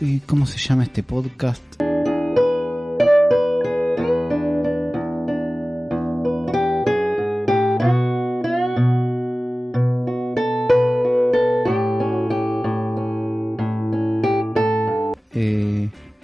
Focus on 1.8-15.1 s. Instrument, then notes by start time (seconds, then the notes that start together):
steel-string acoustic guitar
Already playing: E2 D4 G#4
2.05 E2 G#4
2.36 B4
3.00 E2 D5
3.31 B4
3.64 G#4
3.97 E2 B4
4.30 D4
4.64 D4
4.94 E2
5.28 D4
5.91 E2
6.25 B4
6.48 F#4
6.54 G4
6.86 F#2 G#4
7.18 G#2
7.48 A2 G4
7.80 B2 F#4
8.44 F4
8.64 F#4
8.76 B2
9.74 B2
10.07 F#4
10.37 A4
10.70 B2 B4
11.05 F#4
11.33 A4
11.65 A2 G4
12.00 C#4
12.11 F#4
12.30 G4
12.64 A2
12.97 C#4
13.59 A2
13.92 C#4
14.23 G4
14.55 A2 A4
14.87 G2